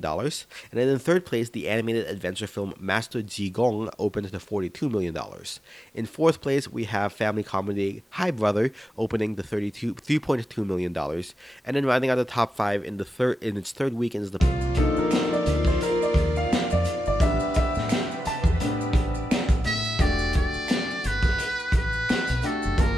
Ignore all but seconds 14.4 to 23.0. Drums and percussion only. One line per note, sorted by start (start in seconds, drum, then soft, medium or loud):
14.41 kick loud
14.41 closed hi-hat medium
14.41 maracas medium
14.61 maracas medium
14.75 kick medium
14.75 closed hi-hat medium
14.75 maracas soft
14.97 maracas soft
15.11 finger snap medium
15.11 snare loud
15.11 closed hi-hat medium
15.11 maracas medium
15.33 maracas soft
15.46 closed hi-hat medium
15.46 maracas soft
15.65 kick medium
15.65 snare soft
15.65 maracas soft
15.81 closed hi-hat medium
15.81 maracas medium
16.02 maracas soft
16.14 kick medium
16.14 closed hi-hat medium
16.14 maracas soft
16.36 maracas medium
16.53 finger snap medium
16.53 snare loud
16.53 closed hi-hat medium
16.53 maracas medium
16.70 maracas medium
16.84 closed hi-hat medium
16.84 maracas soft
17.06 maracas soft
17.20 kick loud
17.20 closed hi-hat medium
17.20 maracas medium
17.40 maracas medium
17.54 kick medium
17.54 closed hi-hat medium
17.54 maracas soft
17.75 snare soft
17.75 maracas soft
17.89 finger snap medium
17.89 snare loud
17.89 closed hi-hat medium
17.89 maracas medium
18.11 maracas soft
18.25 closed hi-hat medium
18.25 maracas soft
18.44 kick medium
18.44 maracas soft
18.60 closed hi-hat medium
18.60 maracas medium
18.81 maracas soft
18.93 kick loud
18.93 closed hi-hat medium
18.93 maracas soft
19.15 maracas medium
19.31 finger snap medium
19.31 snare loud
19.31 closed hi-hat medium
19.31 maracas medium
19.49 kick loud
19.49 closed hi-hat medium
19.49 maracas medium
19.64 closed hi-hat medium
19.64 maracas soft
19.85 maracas medium
19.99 kick loud
19.99 closed hi-hat medium
19.99 maracas medium
20.19 maracas soft
20.33 kick medium
20.33 closed hi-hat medium
20.33 maracas soft
20.54 maracas soft
20.68 finger snap medium
20.68 snare loud
20.68 closed hi-hat medium
20.68 maracas medium
20.90 maracas soft
21.04 closed hi-hat medium
21.04 maracas soft
21.23 kick medium
21.23 snare soft
21.23 maracas soft
21.38 closed hi-hat medium
21.38 maracas medium
21.60 maracas soft
21.72 kick medium
21.72 closed hi-hat medium
21.72 maracas soft
21.93 maracas medium
22.09 finger snap medium
22.09 snare loud
22.09 closed hi-hat medium
22.09 maracas medium
22.27 closed hi-hat medium
22.27 maracas soft
22.42 closed hi-hat medium
22.42 maracas soft
22.63 maracas soft
22.78 kick loud
22.78 closed hi-hat medium
22.78 maracas medium